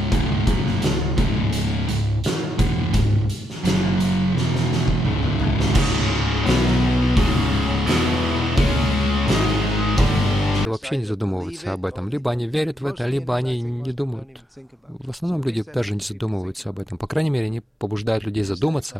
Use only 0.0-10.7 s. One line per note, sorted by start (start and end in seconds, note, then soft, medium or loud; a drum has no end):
0.00 0.10 G#2 loud
0.00 0.10 C#3 loud
0.11 0.44 C#1 loud
0.11 0.45 C#2 medium
0.11 0.45 G#2 medium
0.11 0.46 C#3 medium
0.11 kick loud
0.11 closed hi-hat medium
0.46 0.80 F#1 loud
0.46 0.80 F#2 medium
0.46 0.81 C#3 medium
0.46 0.81 F#3 medium
0.46 kick loud
0.46 closed hi-hat medium
0.67 snare soft
0.82 1.15 C#1 medium
0.82 1.11 C#2 medium
0.82 1.11 G#2 medium
0.82 snare loud
0.82 closed hi-hat medium
1.18 1.84 C#1 medium
1.18 1.87 C#2 medium
1.18 1.87 G#2 medium
1.18 1.88 C#3 loud
1.18 kick loud
1.18 closed hi-hat medium
1.53 closed hi-hat medium
1.88 2.21 C#1 medium
1.88 2.16 C#2 medium
1.88 2.16 G#2 medium
1.88 closed hi-hat medium
2.24 snare loud
2.24 closed hi-hat medium
2.58 2.92 E1 medium
2.58 2.92 E2 medium
2.58 2.93 B2 medium
2.58 2.93 E3 medium
2.58 kick loud
2.58 closed hi-hat medium
2.94 3.26 C#1 medium
2.94 3.22 C#2 medium
2.94 3.22 G#2 medium
2.94 kick medium
2.94 closed hi-hat medium
3.30 closed hi-hat medium
3.50 snare soft
3.64 4.30 F#1 medium
3.64 4.34 F#2 medium
3.64 4.35 C#3 medium
3.64 4.35 F#3 loud
3.64 snare loud
3.64 closed hi-hat medium
4.00 closed hi-hat medium
4.34 5.01 E1 medium
4.34 5.04 E2 medium
4.34 5.04 B2 medium
4.34 5.04 E3 loud
4.34 snare medium
4.56 snare medium
4.72 snare medium
4.88 kick medium
5.04 5.71 C#1 medium
5.04 5.74 C#2 medium
5.04 5.75 G#2 medium
5.04 5.75 C#3 medium
5.04 mid tom medium
5.23 mid tom medium
5.40 floor tom loud
5.60 snare medium
5.75 6.42 C#1 medium
5.75 6.45 C#2 loud
5.75 6.45 G#2 loud
5.75 6.45 C#3 loud
5.75 6.46 C#3 medium
5.75 6.46 G#3 medium
5.75 6.46 C#4 medium
5.75 kick loud
5.75 crash loud
6.46 7.12 B1 medium
6.46 7.15 B2 loud
6.46 7.15 F#3 loud
6.46 7.16 B3 medium
6.46 7.15 B3 loud
6.46 7.15 F#4 medium
6.46 7.85 C#5 medium
6.46 snare loud
6.46 open hi-hat medium
6.67 snare soft
7.16 7.82 C#1 medium
7.16 7.86 C#2 medium
7.16 7.86 G#2 medium
7.16 7.86 C#3 loud
7.16 7.86 C#4 medium
7.16 7.86 G#4 medium
7.16 kick loud
7.16 open hi-hat medium
7.87 8.53 E1 loud
7.87 8.56 E2 loud
7.87 8.56 B2 loud
7.87 8.56 E3 loud
7.87 8.56 E4 medium
7.87 8.56 B4 medium
7.87 8.56 F#5 medium
7.87 snare loud
7.87 open hi-hat medium
8.57 9.23 C#2 loud
8.57 9.26 C#3 medium
8.57 9.26 G#3 loud
8.57 9.27 C#4 medium
8.57 9.26 C#4 loud
8.57 9.96 G#4 medium
8.57 9.26 C#5 medium
8.57 kick loud
8.57 open hi-hat medium
9.27 9.93 G#1 medium
9.27 9.96 G#2 medium
9.27 9.96 D#3 loud
9.27 9.96 G#3 loud
9.27 9.97 G#3 medium
9.27 9.97 D#4 medium
9.27 snare loud
9.27 open hi-hat medium
9.48 snare soft
9.97 10.64 G1 loud
9.97 10.65 G2 loud
9.97 10.65 D3 medium
9.97 10.65 G3 medium
9.97 10.65 G3 loud
9.97 10.65 D4 medium
9.97 10.65 A4 medium
9.97 kick loud
9.97 open hi-hat medium
10.53 snare soft